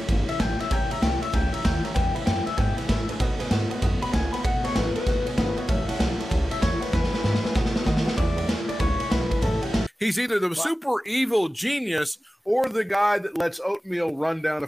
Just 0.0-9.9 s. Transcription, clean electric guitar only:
0, 0, Header, 1, 2, 480
1, 0, Start_track
1, 0, Tempo, 311365
1, 1093, Time_signature, 4, 2, 24, 8
1, 15216, End_track
2, 0, Start_track
2, 0, Title_t, "Clean electric guitar"
2, 0, Program_c, 0, 27
2, 448, Note_on_c, 0, 76, 122
2, 621, Note_off_c, 0, 76, 0
2, 621, Note_on_c, 0, 79, 97
2, 915, Note_off_c, 0, 79, 0
2, 936, Note_on_c, 0, 76, 103
2, 1110, Note_off_c, 0, 76, 0
2, 1110, Note_on_c, 0, 79, 95
2, 1403, Note_off_c, 0, 79, 0
2, 1403, Note_on_c, 0, 76, 99
2, 1570, Note_off_c, 0, 76, 0
2, 1584, Note_on_c, 0, 79, 95
2, 1877, Note_off_c, 0, 79, 0
2, 1885, Note_on_c, 0, 76, 97
2, 2062, Note_off_c, 0, 76, 0
2, 2062, Note_on_c, 0, 79, 103
2, 2353, Note_off_c, 0, 79, 0
2, 2353, Note_on_c, 0, 76, 94
2, 2543, Note_off_c, 0, 76, 0
2, 2543, Note_on_c, 0, 79, 92
2, 2841, Note_off_c, 0, 79, 0
2, 2841, Note_on_c, 0, 76, 91
2, 2995, Note_off_c, 0, 76, 0
2, 3001, Note_on_c, 0, 79, 107
2, 3310, Note_off_c, 0, 79, 0
2, 3310, Note_on_c, 0, 76, 95
2, 3477, Note_off_c, 0, 76, 0
2, 3484, Note_on_c, 0, 79, 95
2, 3787, Note_off_c, 0, 79, 0
2, 3799, Note_on_c, 0, 76, 86
2, 3965, Note_off_c, 0, 76, 0
2, 3965, Note_on_c, 0, 79, 95
2, 4264, Note_off_c, 0, 79, 0
2, 4264, Note_on_c, 0, 76, 109
2, 4906, Note_off_c, 0, 76, 0
2, 6204, Note_on_c, 0, 83, 104
2, 6366, Note_off_c, 0, 83, 0
2, 6372, Note_on_c, 0, 80, 98
2, 6663, Note_off_c, 0, 80, 0
2, 6670, Note_on_c, 0, 83, 88
2, 6842, Note_off_c, 0, 83, 0
2, 6851, Note_on_c, 0, 78, 96
2, 7149, Note_off_c, 0, 78, 0
2, 7161, Note_on_c, 0, 73, 100
2, 7328, Note_off_c, 0, 73, 0
2, 7329, Note_on_c, 0, 71, 96
2, 7627, Note_off_c, 0, 71, 0
2, 7646, Note_on_c, 0, 71, 108
2, 8107, Note_off_c, 0, 71, 0
2, 8292, Note_on_c, 0, 71, 106
2, 8604, Note_off_c, 0, 71, 0
2, 8604, Note_on_c, 0, 73, 106
2, 8778, Note_off_c, 0, 73, 0
2, 8778, Note_on_c, 0, 76, 89
2, 9075, Note_off_c, 0, 76, 0
2, 9075, Note_on_c, 0, 78, 102
2, 10005, Note_off_c, 0, 78, 0
2, 10041, Note_on_c, 0, 76, 91
2, 10200, Note_off_c, 0, 76, 0
2, 10206, Note_on_c, 0, 73, 102
2, 10510, Note_off_c, 0, 73, 0
2, 10510, Note_on_c, 0, 71, 94
2, 10673, Note_off_c, 0, 71, 0
2, 10692, Note_on_c, 0, 71, 112
2, 11620, Note_off_c, 0, 71, 0
2, 12601, Note_on_c, 0, 74, 109
2, 13050, Note_off_c, 0, 74, 0
2, 13393, Note_on_c, 0, 74, 91
2, 13555, Note_off_c, 0, 74, 0
2, 13568, Note_on_c, 0, 73, 104
2, 14040, Note_off_c, 0, 73, 0
2, 14046, Note_on_c, 0, 71, 101
2, 14523, Note_on_c, 0, 69, 92
2, 14543, Note_off_c, 0, 71, 0
2, 14824, Note_off_c, 0, 69, 0
2, 14824, Note_on_c, 0, 67, 92
2, 14990, Note_off_c, 0, 67, 0
2, 14990, Note_on_c, 0, 69, 100
2, 15216, Note_off_c, 0, 69, 0
2, 15216, End_track
0, 0, End_of_file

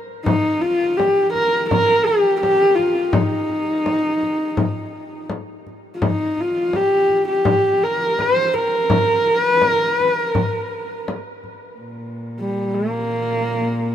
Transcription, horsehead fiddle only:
0, 0, Header, 1, 2, 480
1, 0, Start_track
1, 0, Tempo, 721154
1, 165, Time_signature, 4, 2, 24, 8
1, 5446, Tempo, 726392
1, 9256, End_track
2, 0, Start_track
2, 0, Title_t, "Horsehead fiddle"
2, 0, Program_c, 0, 110
2, 163, Note_on_c, 0, 63, 95
2, 406, Note_on_c, 0, 65, 94
2, 416, Note_off_c, 0, 63, 0
2, 648, Note_on_c, 0, 67, 86
2, 658, Note_off_c, 0, 65, 0
2, 884, Note_off_c, 0, 67, 0
2, 888, Note_on_c, 0, 70, 92
2, 1109, Note_off_c, 0, 70, 0
2, 1132, Note_on_c, 0, 70, 100
2, 1366, Note_on_c, 0, 67, 86
2, 1376, Note_off_c, 0, 70, 0
2, 1597, Note_off_c, 0, 67, 0
2, 1601, Note_on_c, 0, 67, 100
2, 1831, Note_on_c, 0, 65, 87
2, 1841, Note_off_c, 0, 67, 0
2, 2083, Note_on_c, 0, 63, 88
2, 2093, Note_off_c, 0, 65, 0
2, 3522, Note_off_c, 0, 63, 0
2, 3957, Note_on_c, 0, 65, 56
2, 4011, Note_on_c, 0, 63, 84
2, 4021, Note_off_c, 0, 65, 0
2, 4263, Note_on_c, 0, 65, 86
2, 4273, Note_off_c, 0, 63, 0
2, 4499, Note_on_c, 0, 67, 92
2, 4509, Note_off_c, 0, 65, 0
2, 4844, Note_off_c, 0, 67, 0
2, 4848, Note_on_c, 0, 67, 84
2, 5215, Note_on_c, 0, 70, 91
2, 5225, Note_off_c, 0, 67, 0
2, 5462, Note_on_c, 0, 72, 101
2, 5472, Note_off_c, 0, 70, 0
2, 5679, Note_on_c, 0, 70, 100
2, 5689, Note_off_c, 0, 72, 0
2, 6274, Note_off_c, 0, 70, 0
2, 6274, Note_on_c, 0, 71, 100
2, 6432, Note_off_c, 0, 71, 0
2, 6432, Note_on_c, 0, 70, 100
2, 6611, Note_off_c, 0, 70, 0
2, 6611, Note_on_c, 0, 71, 100
2, 6769, Note_off_c, 0, 71, 0
2, 6769, Note_on_c, 0, 70, 100
2, 7358, Note_off_c, 0, 70, 0
2, 8233, Note_on_c, 0, 55, 65
2, 8456, Note_on_c, 0, 58, 85
2, 8466, Note_off_c, 0, 55, 0
2, 9256, Note_off_c, 0, 58, 0
2, 9256, End_track
0, 0, End_of_file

